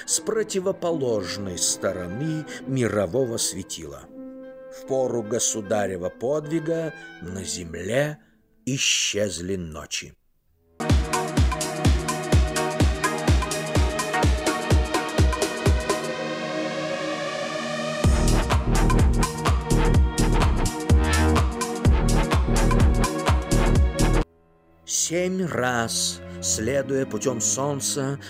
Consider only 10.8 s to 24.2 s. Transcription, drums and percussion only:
10.80 closed hi-hat soft
10.80 shaker soft
10.90 kick loud
10.90 snare soft
10.90 closed hi-hat medium
10.90 shaker soft
11.04 shaker soft
11.13 open hi-hat loud
11.13 high woodblock medium
11.13 shaker medium
11.28 closed hi-hat soft
11.28 shaker soft
11.37 kick loud
11.37 snare medium
11.37 closed hi-hat medium
11.37 shaker soft
11.52 closed hi-hat soft
11.52 high woodblock medium
11.52 shaker soft
11.61 open hi-hat loud
11.61 shaker medium
11.76 shaker soft
11.85 kick loud
11.85 snare medium
11.85 closed hi-hat medium
11.85 shaker soft
11.99 closed hi-hat soft
11.99 shaker soft
12.08 open hi-hat medium
12.08 high woodblock medium
12.08 shaker medium
12.23 closed hi-hat soft
12.23 shaker soft
12.32 kick loud
12.32 snare medium
12.32 closed hi-hat medium
12.32 shaker soft
12.47 shaker soft
12.56 open hi-hat loud
12.56 shaker medium
12.71 closed hi-hat soft
12.71 shaker soft
12.80 kick loud
12.80 snare medium
12.80 closed hi-hat medium
12.80 shaker soft
12.95 shaker soft
13.04 open hi-hat medium
13.04 high woodblock medium
13.04 shaker medium
13.18 closed hi-hat medium
13.18 shaker soft
13.28 kick loud
13.28 snare medium
13.28 closed hi-hat medium
13.28 shaker soft
13.42 closed hi-hat medium
13.42 high woodblock medium
13.42 shaker soft
13.51 open hi-hat loud
13.51 shaker medium
13.66 shaker soft
13.75 kick loud
13.75 snare medium
13.75 closed hi-hat medium
13.75 shaker soft
13.90 closed hi-hat soft
13.90 shaker soft
13.99 open hi-hat medium
13.99 high woodblock medium
13.99 shaker medium
14.13 closed hi-hat soft
14.13 shaker soft
14.23 kick loud
14.23 snare medium
14.23 closed hi-hat medium
14.23 shaker soft
14.38 shaker soft
14.47 snare medium
14.47 open hi-hat loud
14.47 shaker medium
14.61 closed hi-hat soft
14.61 shaker soft
14.70 kick loud
14.70 snare medium
14.70 closed hi-hat medium
14.70 shaker soft
14.85 shaker soft
14.94 snare medium
14.94 open hi-hat medium
14.94 high woodblock medium
14.94 shaker medium
15.09 closed hi-hat medium
15.09 shaker soft
15.18 kick loud
15.18 snare medium
15.18 closed hi-hat medium
15.18 shaker soft
15.33 closed hi-hat medium
15.33 high woodblock medium
15.33 shaker soft
15.42 snare medium
15.42 open hi-hat loud
15.42 shaker medium
15.57 shaker soft
15.66 kick loud
15.66 snare medium
15.66 closed hi-hat medium
15.66 shaker soft
15.80 closed hi-hat soft
15.80 shaker soft
15.90 snare medium
15.90 open hi-hat medium
15.90 high woodblock medium
15.90 shaker medium
16.04 closed hi-hat soft
16.04 shaker soft
18.04 kick loud
18.04 closed hi-hat medium
18.04 crash loud
18.04 shaker soft
18.28 open hi-hat loud
18.28 shaker medium
18.42 closed hi-hat soft
18.42 shaker soft
18.51 kick loud
18.51 clap loud
18.51 closed hi-hat medium
18.51 shaker soft
18.75 open hi-hat loud
18.75 shaker medium
18.90 closed hi-hat medium
18.90 high woodblock medium
18.90 shaker soft
18.99 kick loud
18.99 closed hi-hat medium
18.99 shaker soft
19.14 closed hi-hat medium
19.14 shaker soft
19.23 open hi-hat loud
19.23 high woodblock medium
19.23 shaker medium
19.38 shaker soft
19.46 kick loud
19.46 clap loud
19.46 closed hi-hat medium
19.46 shaker soft
19.61 closed hi-hat soft
19.70 open hi-hat loud
19.70 shaker medium
19.85 closed hi-hat soft
19.85 shaker soft
19.94 kick loud
19.94 closed hi-hat medium
19.94 shaker soft
20.18 open hi-hat loud
20.18 shaker medium
20.33 closed hi-hat soft
20.33 shaker soft
20.41 kick loud
20.41 clap loud
20.41 closed hi-hat medium
20.41 shaker soft
20.57 shaker soft
20.66 open hi-hat loud
20.66 shaker medium
20.80 closed hi-hat medium
20.80 shaker soft
20.90 kick loud
20.90 closed hi-hat medium
20.90 shaker soft
21.04 closed hi-hat medium
21.04 shaker soft
21.13 open hi-hat loud
21.13 shaker medium
21.28 shaker soft
21.37 kick loud
21.37 clap loud
21.37 closed hi-hat medium
21.37 high woodblock medium
21.37 shaker soft
21.52 closed hi-hat soft
21.52 shaker soft
21.61 open hi-hat loud
21.61 high woodblock medium
21.61 shaker medium
21.76 closed hi-hat soft
21.76 shaker soft
21.85 kick loud
21.85 closed hi-hat medium
21.85 shaker soft
22.09 open hi-hat loud
22.09 shaker medium
22.23 closed hi-hat soft
22.23 shaker soft
22.32 kick loud
22.32 clap loud
22.32 closed hi-hat medium
22.32 shaker soft
22.56 open hi-hat loud
22.56 shaker medium
22.71 closed hi-hat medium
22.71 high woodblock medium
22.71 shaker soft
22.80 kick loud
22.80 closed hi-hat medium
22.80 shaker soft
22.94 closed hi-hat soft
22.94 shaker soft
23.04 open hi-hat loud
23.04 high woodblock medium
23.04 shaker medium
23.19 shaker soft
23.27 kick loud
23.27 clap loud
23.27 closed hi-hat medium
23.27 shaker soft
23.42 closed hi-hat soft
23.51 open hi-hat loud
23.51 shaker medium
23.66 closed hi-hat soft
23.66 shaker soft
23.75 kick loud
23.75 closed hi-hat medium
23.75 shaker soft
23.99 open hi-hat loud
23.99 shaker medium
24.14 closed hi-hat soft
24.14 shaker soft

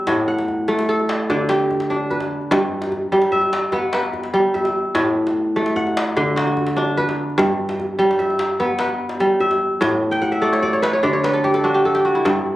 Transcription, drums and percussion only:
0.07 djembe slap medium
0.07 djembe tone medium
0.07 djembe bass medium
0.28 djembe slap soft
0.39 djembe slap soft
0.39 djembe tone soft
0.48 djembe slap soft
0.48 djembe bass medium
0.58 djembe slap soft
0.68 djembe tone medium
0.79 djembe slap soft
0.89 djembe slap soft
0.99 djembe tone medium
1.09 djembe slap medium
1.30 djembe tone medium
1.30 djembe bass medium
1.49 djembe slap medium
1.60 djembe slap soft
1.60 djembe tone soft
1.71 djembe slap soft
1.71 djembe bass medium
1.80 djembe slap medium
1.91 djembe slap soft
1.91 djembe tone medium
2.11 djembe bass medium
2.20 djembe slap soft
2.20 djembe tone medium
2.31 djembe slap soft
2.41 djembe slap soft
2.52 djembe slap medium
2.52 djembe tone medium
2.52 djembe bass medium
2.61 djembe slap soft
2.82 djembe slap medium
2.82 djembe tone medium
2.92 djembe bass medium
3.12 djembe tone medium
3.22 djembe slap medium
3.32 djembe slap soft
3.32 djembe bass medium
3.42 djembe tone medium
3.53 djembe slap medium
3.72 djembe tone medium
3.72 djembe bass medium
3.93 djembe slap medium
4.03 djembe slap soft
4.03 djembe tone medium
4.13 djembe slap soft
4.13 djembe bass medium
4.24 djembe slap medium
4.34 djembe slap soft
4.34 djembe tone medium
4.44 djembe slap soft
4.55 djembe bass medium
4.65 djembe slap soft
4.65 djembe tone medium
4.85 djembe slap soft
4.95 djembe slap medium
4.95 djembe tone medium
4.95 djembe bass medium
5.06 djembe slap soft
5.27 djembe slap medium
5.27 djembe tone medium
5.56 djembe tone medium
5.66 djembe slap medium
5.76 djembe slap soft
5.76 djembe bass medium
5.87 djembe tone medium
5.97 djembe slap medium
6.17 djembe tone medium
6.17 djembe bass medium
6.28 djembe slap soft
6.37 djembe slap medium
6.47 djembe slap soft
6.47 djembe tone medium
6.57 djembe slap soft
6.57 djembe bass medium
6.66 djembe slap medium
6.78 djembe slap soft
6.78 djembe tone medium
6.88 djembe slap soft
6.98 djembe bass medium
7.09 djembe slap medium
7.09 djembe tone soft
7.30 djembe slap soft
7.39 djembe slap medium
7.39 djembe tone medium
7.39 djembe bass medium
7.49 djembe slap soft
7.69 djembe slap medium
7.69 djembe tone medium
7.80 djembe bass medium
8.00 djembe tone medium
8.11 djembe slap medium
8.20 djembe slap soft
8.20 djembe bass medium
8.30 djembe tone medium
8.39 djembe slap medium
8.60 djembe tone medium
8.60 djembe bass medium
8.70 djembe slap soft
8.79 djembe slap medium
8.89 djembe slap soft
8.89 djembe tone soft
9.00 djembe slap soft
9.09 djembe slap medium
9.20 djembe slap soft
9.20 djembe tone medium
9.40 djembe bass medium
9.51 djembe slap soft
9.51 djembe tone soft
9.82 djembe slap medium
9.82 djembe tone medium
9.82 djembe bass medium
10.03 djembe slap soft
10.13 djembe slap soft
10.13 djembe tone medium
10.23 djembe bass medium
10.33 djembe slap soft
10.44 djembe tone medium
10.53 djembe slap medium
10.63 djembe bass medium
10.74 djembe tone medium
10.83 djembe slap medium
11.04 djembe tone medium
11.04 djembe bass medium
11.15 djembe slap soft
11.24 djembe slap medium
11.34 djembe slap soft
11.34 djembe tone soft
11.44 djembe slap soft
11.44 djembe bass medium
11.54 djembe slap soft
11.65 djembe slap soft
11.65 djembe tone medium
11.76 djembe slap soft
11.85 djembe slap soft
11.85 djembe bass medium
11.95 djembe slap soft
11.95 djembe tone soft
12.16 djembe slap soft
12.26 djembe slap medium
12.26 djembe tone medium
12.26 djembe bass medium
12.37 djembe slap soft

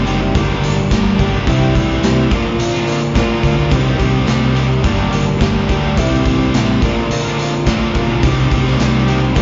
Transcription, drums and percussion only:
0.07 closed hi-hat medium
0.35 kick loud
0.35 closed hi-hat medium
0.64 closed hi-hat medium
0.91 kick medium
0.91 snare loud
0.91 closed hi-hat medium
1.19 kick medium
1.19 closed hi-hat medium
1.47 kick loud
1.47 closed hi-hat medium
1.75 kick medium
1.75 closed hi-hat medium
2.03 snare loud
2.03 closed hi-hat medium
2.31 kick loud
2.31 snare soft
2.31 closed hi-hat medium
2.60 closed hi-hat medium
2.87 closed hi-hat medium
3.15 kick medium
3.15 snare loud
3.15 closed hi-hat medium
3.43 kick medium
3.43 closed hi-hat medium
3.72 kick loud
3.72 closed hi-hat medium
4.00 kick medium
4.00 closed hi-hat medium
4.27 snare loud
4.27 closed hi-hat medium
4.56 closed hi-hat medium
4.84 kick loud
4.84 closed hi-hat medium
5.12 closed hi-hat medium
5.41 kick medium
5.41 snare loud
5.41 closed hi-hat medium
5.69 kick medium
5.69 closed hi-hat medium
5.97 kick loud
5.97 closed hi-hat medium
6.26 kick medium
6.26 closed hi-hat medium
6.54 snare loud
6.54 closed hi-hat medium
6.82 kick medium
6.82 snare soft
6.82 closed hi-hat medium
7.11 closed hi-hat loud
7.39 closed hi-hat medium
7.66 kick medium
7.66 snare loud
7.66 closed hi-hat loud
7.95 kick medium
7.95 closed hi-hat medium
8.23 kick loud
8.23 closed hi-hat loud
8.52 kick medium
8.52 closed hi-hat medium
8.67 snare soft
8.80 snare loud
8.80 closed hi-hat medium
9.08 closed hi-hat medium
9.36 kick loud
9.36 closed hi-hat medium

